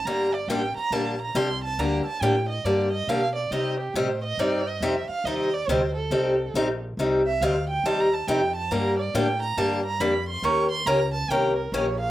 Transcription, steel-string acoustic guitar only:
X:1
M:4/4
L:1/8
Q:"Swing" 1/4=139
K:Gm
V:1 name="Steel-string acoustic guitar"
[D,G,B,DG] z [D,G,B,DG] z [D,G,B,DG] z [D,G,B,DG] z | [D,G,B,DG] z [D,G,B,DG] z [D,G,B,DG] z [D,G,B,DG] z | [C,G,CEG] z [C,G,CEG] z [C,G,CEG] z [C,G,CEG] z | [C,G,CEG] z [C,G,CEG] z [C,G,CEG] z [C,G,CEG] z |
[C,G,CEG] z [C,G,CEG] z [C,G,CEG] z [C,G,CEG] z | [D,G,B,DG] z [D,G,B,DG] z [D,G,B,DG] z [D,G,B,DG] z | [E,B,_DGB] z [E,B,DGB] z [E,B,DGB] z [E,B,DGB] z |]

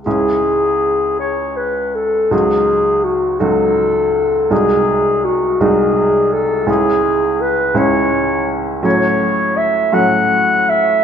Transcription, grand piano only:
X:1
M:6/8
L:1/8
Q:3/8=55
K:C#m
V:1 name="Grand piano"
[C,,G,CE]6 | [C,,F,DF]3 [C,,F,DF]3 | [^B,,,G,DF]3 [B,,,G,DF]3 | [C,,G,CE]3 [C,,G,CE]3 |
[K:F#dor] [A,,F,CF]3 [A,,F,CF]3 |]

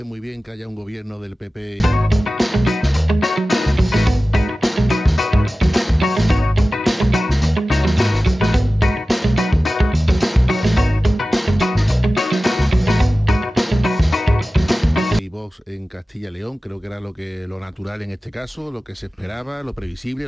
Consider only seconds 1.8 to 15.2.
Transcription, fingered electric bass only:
X:1
M:4/4
L:1/16
Q:1/4=108
K:G#m
V:1 name="Fingered electric bass" clef=bass
G,,,3 z2 B,,, z C,, D,,2 z3 C,, A,,, =A,,, | G,,,3 z2 B,,, z D,, z G,, z D,, z D,, z =A,,, | G,,,3 z2 B,,, z C,, D,, z C,, D,, G,, G,,, z =A,,, | G,,,3 z2 B,,, z D,, z2 D,,2 z B,,, z =A,,, |
G,,,3 z2 F,,, z G,,, B,,,2 z3 C,, A,,, =A,,, | G,,,3 z2 B,,, z D,, z G,, z D,, z D,, z =A,,, |]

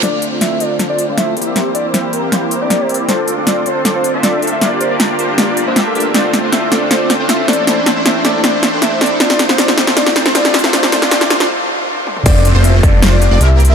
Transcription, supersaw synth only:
X:1
M:4/4
L:1/16
Q:1/4=157
K:F
V:1 name="Supersaw synth"
[A,CDFc]3 [A,CDFc]3 [A,CDFA]2 [A,CDFc]3 [A,CDFd]3 [B,CEGd]2 | [B,CEGc]3 [B,CEGc]3 [B,CEGB]2 [B,CEGc]3 [B,CEGd]3 [B,CEGd]2 | [CDFAd]3 [CDFAd]3 [CDFAc]2 [CDFAd]3 [CDFAe]3 [CDFAe]2 | [B,DFGd]3 [B,DFGd]3 [B,DFGc]2 [B,DFGd]3 [B,DFGe]3 [B,DFGe]2 |
[A,CDFc]3 [A,CDFc]3 [A,CDFA]2 [A,CDFc]3 [A,CDFc]3 [A,CDEA]2 | [A,CDEc]3 [A,CDEc]3 [A,CDEA]2 [A,CDEc]3 [A,CDEc]3 [A,CDEA]2 | [A,CDFc]3 [A,CDFc] [A,CDFc]3 [A,CDFc] [A,CDFc]3 [A,CDFc] [A,CDFc]3 [A,CDFc] | [A,CDFc]2 [A,CDFc]2 [A,CDFc]2 [A,CDFc]2 z8 |
[A,CDFc]3 [A,CDFc]3 [A,CDFA]2 [A,CDFc]3 [A,CDFd] [B,CEGB]4 |]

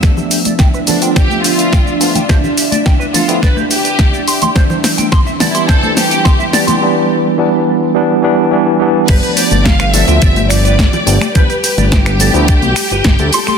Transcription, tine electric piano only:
X:1
M:4/4
L:1/16
Q:1/4=106
K:Gmix
V:1 name="Tine electric piano"
[F,A,B,D]6 [F,A,B,D] [F,A,B,F]6- [F,A,B,F] [F,A,B,D] z | [F,A,B,D] z4 z [F,A,B,D] [F,A,B,E] z8 | [E,G,D]6 [E,G,B,D] [E,G,B,G] [E,G,]6 [E,G,B,D] [E,G,B,G] | [E,G,B,D]4 [E,G,B,D]4 [E,G,B,D]2 [E,G,B,D]2 [E,G,B,D]2 [E,G,B,D]2 |
z6 [F,A,B,D] [F,A,B,F]6- [F,A,B,F] [F,A,B,D] z | [F,A,B,D] z4 z [F,A,B,D] [F,A,B,E] z8 |]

